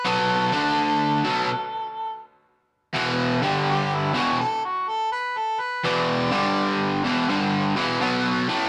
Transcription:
0.05 overdriven electric guitar B2 F#3 B3, harmonica A4
0.52 overdriven electric guitar D3 A3 D4
1.24 overdriven electric guitar B2 F#3 B3
2.94 overdriven electric guitar E2 B2 E3
3.42 overdriven electric guitar G2 D3 G3
3.69 harmonica G4
3.94 harmonica E4
4.13 overdriven electric guitar E2 B2 E3
4.18 harmonica F#4
4.41 harmonica A4
4.65 harmonica F#4
4.88 harmonica A4
5.12 harmonica B4
5.38 harmonica A4
5.60 harmonica B4
5.84 overdriven electric guitar E2 B2 E3, harmonica D5
6.10 harmonica D5
6.31 overdriven electric guitar G2 D3 G3
7.04 overdriven electric guitar E2 B2 E3
7.28 overdriven electric guitar G2 D3 G3
7.76 overdriven electric guitar E2 B2 E3
8.01 overdriven electric guitar B2 F#3 B3
8.48 overdriven electric guitar A2 E3 A3

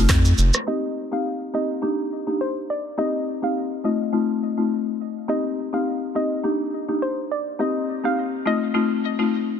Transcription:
Already playing: marimba A3 C4 D#4 F4
0.09 analog synth bass F2, kick, cross-stick, clap, shaker
0.25 shaker
0.38 analog synth bass F1, shaker
0.54 cross-stick, shaker
0.67 marimba A#3 C4 D#4 G4, synth pluck D#5
1.12 marimba A#3 C4 D#4 G4, synth pluck F5
1.53 marimba A#3 C4 D#4 G4, synth pluck D#5
1.82 marimba A#3 D4 D#4 G4
2.27 marimba A#3 D4 D#4 G4
2.41 synth pluck C5
2.70 synth pluck D5
2.97 marimba A#3 C4 D#4 G4, synth pluck D#5
3.42 marimba A#3 C4 D#4 G4, synth pluck F5
3.84 marimba A3 C4 D#4 F4, synth pluck D#5
4.13 marimba A3 C4 D#4 F4
4.57 marimba A3 C4 D#4 F4
5.28 marimba A#3 C4 D#4 G4, synth pluck D#5
5.73 marimba A#3 C4 D#4 G4, synth pluck F5
6.15 marimba A#3 C4 D#4 G4, synth pluck D#5
6.44 marimba A#3 D4 D#4 G4
6.88 marimba A#3 D4 D#4 G4
7.02 synth pluck C5
7.31 synth pluck D5
7.59 marimba A#3 C4 D#4 G4, synth pluck D#5
8.04 marimba A#3 C4 D#4 G4, synth pluck F5
8.46 marimba A3 C4 D#4 F4, synth pluck D#5
8.74 marimba A3 C4 D#4 F4
9.19 marimba A3 C4 D#4 F4

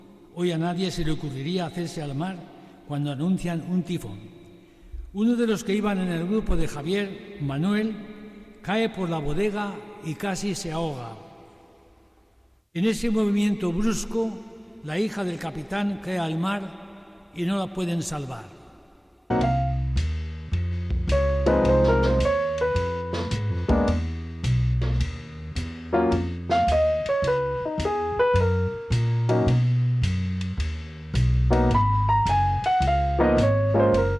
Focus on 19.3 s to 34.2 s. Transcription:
Already playing: grand piano F#5
19.39 upright bass C2, grand piano F5, ride
19.96 upright bass D#2, hi-hat pedal, ride
20.52 upright bass F2, ride
20.90 kick
21.08 upright bass C#2, hi-hat pedal, ride
21.12 grand piano C#5
21.46 grand piano F3 G#3 C4 D#4 B4, ride
21.64 upright bass C2, ride
21.69 grand piano C5
21.83 snare
21.88 grand piano A#4
22.02 grand piano C5, snare
22.19 upright bass D#2, hi-hat pedal, ride
22.25 grand piano C#5
22.58 grand piano B4, ride
22.75 upright bass F2, ride
23.13 snare
23.31 upright bass G#2, hi-hat pedal, ride
23.49 upright bass F2
23.68 upright bass D#2, grand piano G#3 A#3 B3 D4, kick, ride
23.87 upright bass E2, ride
24.43 upright bass B1, hi-hat pedal, ride
24.81 snare, ride
24.99 upright bass D#2, ride
25.55 upright bass E2, hi-hat pedal, ride
25.93 grand piano F#3 A#3 C#4 F4
26.11 upright bass F2, ride
26.49 grand piano F5, snare
26.67 upright bass D#2, hi-hat pedal, ride
26.72 grand piano D#5
27.05 grand piano C#5, muted upright bass stroke, ride
27.22 upright bass C#2, ride
27.27 grand piano B4
27.60 muted upright bass stroke
27.65 grand piano D#4
27.78 upright bass E2, hi-hat pedal, ride
27.85 grand piano G#4
28.16 grand piano B4, muted upright bass stroke
28.33 upright bass F#2, ride
28.41 grand piano A#4
28.72 muted upright bass stroke
28.90 upright bass A#2, hi-hat pedal, ride
29.29 grand piano F#3 A#3 C#4 D#4, ride
29.46 upright bass B2, ride
30.02 upright bass F#2, hi-hat pedal, ride
30.41 ride
30.57 upright bass D#2, ride
31.14 upright bass B1, hi-hat pedal, ride
31.50 grand piano F#3 A#3 B3 D#4, ride
31.69 upright bass G#1, ride
31.75 grand piano B5
32.09 grand piano A#5
32.26 upright bass F#1, grand piano G#5, hi-hat pedal, ride
32.62 grand piano F#5, muted upright bass stroke, ride
32.80 upright bass C#2, ride
32.88 grand piano F5
33.19 grand piano F3 A#3 B3 D#4
33.24 grand piano D#5
33.37 upright bass G#1, hi-hat pedal, ride
33.43 grand piano C#5
33.74 grand piano G#3 A#3 C#4 F4
33.80 grand piano C5
33.92 upright bass F#1, ride
33.98 grand piano A#4

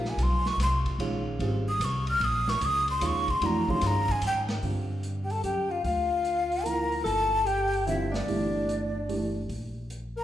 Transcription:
Already playing: upright bass A#1, upright piano F3 A#3 D#4 G4, flute F5
0.05 snare
0.09 flute G#5
0.17 upright bass B1, hi-hat pedal, ride
0.23 flute C6
0.46 flute C#6, snare
0.58 upright bass C2, snare, hi-hat pedal, ride
0.63 flute C6
0.86 kick, ride
0.99 upright bass A#1, upright piano D#3 G#3 C#4 F4, ride
1.39 upright bass G#1, upright piano G3 C4 F4 G#4, ride
1.69 flute D#6
1.80 upright bass C2, hi-hat pedal, ride
1.84 flute C#6
2.07 flute F6, ride
2.20 upright bass A#1, flute D#6, ride
2.48 flute C#6, snare
2.61 upright bass C#2, hi-hat pedal, ride
2.65 flute D#6
2.88 flute C6, ride
3.01 upright bass D#2, upright piano D#3 G#3 C#4 F4, hi-hat pedal, ride
3.06 flute C#6
3.28 flute C6, kick, ride
3.41 upright bass F2, upright piano E3 A3 D4 F#4, ride
3.46 flute A#5
3.68 upright piano D#3 C#4 F4 G#4, flute C6, kick
3.81 upright bass G2, snare, hi-hat pedal, ride
3.87 flute A#5
4.08 flute G#5, kick, ride
4.22 upright bass G#2, hi-hat pedal, ride
4.27 flute G5
4.48 snare, ride
4.62 upright bass G2, upright piano D3 G3 C4 F4, open hi-hat
5.03 closed hi-hat
5.24 alto saxophone G4, flute G5
5.30 alto saxophone A4, flute A5, open hi-hat
5.44 upright bass F#2, alto saxophone G4, flute G5, closed hi-hat
5.70 alto saxophone F4, flute F5
5.84 upright bass D2, alto saxophone F4, flute F5, open hi-hat
6.25 closed hi-hat
6.52 open hi-hat
6.65 upright piano F3 A#3 E4 A#4, alto saxophone A#4, flute A#5, closed hi-hat
6.92 open hi-hat
7.04 upright bass G1, alto saxophone A4, flute A5, open hi-hat
7.45 alto saxophone G4, flute G5, closed hi-hat
7.73 open hi-hat
7.86 upright piano D3 G3 C4 F4, alto saxophone E4, flute E5, closed hi-hat
8.12 alto saxophone D4, flute D5, snare, open hi-hat
8.28 upright bass G1, upright piano E3 A3 D4 G4, open hi-hat
8.69 closed hi-hat
9.09 upright piano E3 A3 D4 G4, open hi-hat
9.49 upright bass A#1, open hi-hat
9.90 closed hi-hat
10.17 alto saxophone A#4, flute A#5

